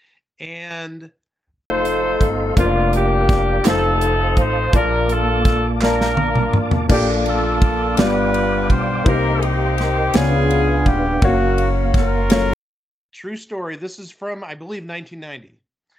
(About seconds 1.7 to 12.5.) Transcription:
Already playing: upright bass F1, grand piano A3 D#4 F4 C5, horn section D#4 A4 C5, tonewheel organ A4 D#5 F5 C6
1.85 closed hi-hat
2.21 upright bass G1, kick, closed hi-hat
2.56 upright bass F1, grand piano A#3 D4 F4 C5, horn section A#3 D4 F4, tonewheel organ A#4 D5 F5 D6, kick, closed hi-hat
2.65 grand piano D5
2.93 horn section A#3 D4 G4, closed hi-hat
3.29 kick, snare, closed hi-hat
3.64 upright bass F1, grand piano A3 D#4 F4 C5, horn section C4 D#4 A4, tonewheel organ C5 A5 D#6, snare, clap, closed hi-hat
4.01 closed hi-hat
4.37 upright bass A1, horn section C5, kick, closed hi-hat
4.73 upright bass A#1, grand piano A#2 A#3 F4 D5 A5, tonewheel organ A#3 D6, horn section D4 F4 A#4, kick, closed hi-hat
5.09 horn section D4 F4 A4, closed hi-hat
5.45 kick, snare, closed hi-hat
5.81 grand piano A#3 F4 D5 A5, horn section D4 F4 A#4, snare, clap
6.01 snare
6.17 high tom
6.35 mid tom
6.53 upright bass A1, mid tom
6.71 floor tom
6.88 upright bass A#1, grand piano A#2 A#3 D4 F4 A4 D5, tonewheel organ A#3 F5 A5 D6, horn section D4 G4, kick, crash
7.26 horn section D4 F4 A4, ride
7.62 kick, ride
7.97 upright bass G1, grand piano G2 B3 D4 F4 G4 D5, horn section D4 F4 B4, tonewheel organ D5 G5 D6, snare, ride
8.34 ride
8.70 upright bass B1, horn section C5, kick, ride
9.04 upright bass C2, grand piano C3 A#3 C4 D#4 G4 C5, horn section D#4 G4 A#4, tonewheel organ A#4 D#5 C6, kick, ride
9.42 horn section A#3 D#4 G4, ride
9.78 snare, ride
10.14 upright bass C#2, grand piano C#3 B3 D4 F4 G#4 C#5, horn section B3 F4 G#4, tonewheel organ D4 B4 F5, snare, ride
10.50 ride
10.86 upright bass D#1, horn section G4, kick, ride
11.21 upright bass F#1, grand piano A#3 C#4 F#4 C#5 F5, tonewheel organ A#3 F5, horn section A#3 C#4 F#4, kick, ride
11.58 ride
11.94 horn section C#4 F4 A#4, kick, snare, ride
12.30 grand piano F#3 A3 C#4 F4 C#5, snare, ride
12.36 grand piano A#3

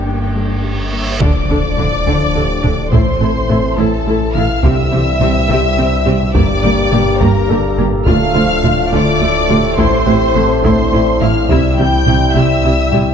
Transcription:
Already playing: sub bass G1, cello section G2, viola section A#3 D4, felt piano E4 E5, violin section G4 G5, reverse cymbal
0.36 synth pluck G3, felt piano A4
0.64 synth pluck G4
0.93 synth pluck A#3, violin section E5 E6
1.21 sub bass D1, double bass section D2, trombone section A2 F3, cello section D3, synth pluck D3, french horn section A3 D4, viola section D4 A4, violin section D5 D6, taiko, impact
1.49 double bass section D2, cello section D3, synth pluck F3, viola section D4 A4
1.78 double bass section D2, cello section D3, synth pluck F3, viola section D4 A4, taiko low-mid
2.06 double bass section D2, cello section D3, synth pluck D3, viola section D4 A4, taiko
2.35 double bass section D2, cello section D3, viola section D4 A4, felt piano G4
2.63 double bass section D2, cello section D3, synth pluck A3, viola section D4 A4, taiko low-mid
2.91 double bass section A1, sub bass A1, cello section A2, trombone section E3, synth pluck A3, viola section E4 A4, french horn section E4, violin section C5 C6, taiko
3.20 double bass section A1, cello section A2, synth pluck C4, viola section E4 A4
3.49 double bass section A1, cello section A2, synth pluck C4, viola section E4 A4, felt piano A4, taiko low-mid
3.78 double bass section A1, cello section A2, synth pluck A3, viola section E4 A4, violin section A4 A5, taiko
4.06 double bass section A1, cello section A2, viola section E4 A4
4.34 double bass section A1, cello section A2, synth pluck E4, viola section E4 A4, violin section F5 F6, taiko low-mid
4.63 double bass section C2, sub bass C2, trombone section G2 G3, cello section C3, synth pluck C3, french horn section C4, viola section C4 G4, felt piano G4, violin section E5 E6, taiko
4.92 double bass section C2, cello section C3, synth pluck E3, viola section C4 G4
5.20 double bass section C2, cello section C3, synth pluck E3, felt piano C4 C5, viola section C4 G4, taiko low-mid
5.49 double bass section C2, cello section C3, synth pluck C3, viola section C4 G4, taiko
5.78 double bass section C2, cello section C3, viola section C4 G4
6.06 double bass section C2, cello section C3, synth pluck G3, viola section C4 G4, taiko low-mid
6.34 sub bass G1, double bass section G1, cello section G2, synth pluck G3, trombone section A#3, viola section A#3 G4, french horn section D4 G4, violin section D5 D6, taiko
6.63 double bass section G1, cello section G2, viola section A#3 G4, synth pluck A#3
6.92 double bass section G1, cello section G2, viola section A#3 G4, synth pluck A#3, taiko low-mid
7.20 double bass section G1, cello section G2, synth pluck G3, viola section A#3 G4, violin section A#4 A#5, taiko
7.49 double bass section G1, cello section G2, viola section A#3 G4, felt piano A4
7.78 double bass section G1, cello section G2, viola section A#3 G4, synth pluck D4, taiko low-mid
8.06 sub bass D1, cello section D2, double bass section D2, trombone section A2 A3, synth pluck D3, viola section A3 F4, french horn section F4, violin section F5 F6, taiko
8.34 cello section D2, double bass section D2, synth pluck F3, viola section A3 F4, felt piano C5
8.63 cello section D2, double bass section D2, synth pluck F3, viola section A3 F4, taiko low-mid
8.92 cello section D2, double bass section D2, synth pluck D3, viola section A3 F4, violin section D5 D6, taiko
9.21 cello section D2, double bass section D2, viola section A3 F4
9.48 cello section D2, double bass section D2, viola section A3 F4, synth pluck A3, felt piano G4, taiko low-mid
9.77 double bass section A1, sub bass A1, cello section A2, viola section A3 E4, synth pluck A3, french horn section C4 E4, violin section C5 C6, taiko
10.06 double bass section A1, cello section A2, viola section A3 E4, synth pluck C4, felt piano G4
10.35 double bass section A1, cello section A2, viola section A3 E4, synth pluck C4, taiko low-mid
10.62 double bass section A1, cello section A2, synth pluck A3, viola section A3 E4, felt piano D4 D5, violin section C5 C6, taiko
10.92 double bass section A1, cello section A2, viola section A3 E4
11.21 double bass section A1, cello section A2, viola section A3 E4, synth pluck E4, violin section F5 F6, taiko low-mid
11.49 sub bass C2, double bass section C2, cello section C3, synth pluck C3, trombone section C3 G3, viola section G3 E4, violin section E5 E6, taiko
11.78 double bass section C2, cello section C3, synth pluck E3, viola section G3 E4, violin section G5 G6
12.06 double bass section C2, cello section C3, synth pluck E3, viola section G3 E4, taiko low-mid
12.35 double bass section C2, synth pluck C3, cello section C3, viola section G3 E4, violin section E5 E6, taiko
12.63 double bass section C2, cello section C3, viola section G3 E4
12.92 double bass section C2, cello section C3, synth pluck G3, viola section G3 E4, felt piano G5, taiko low-mid

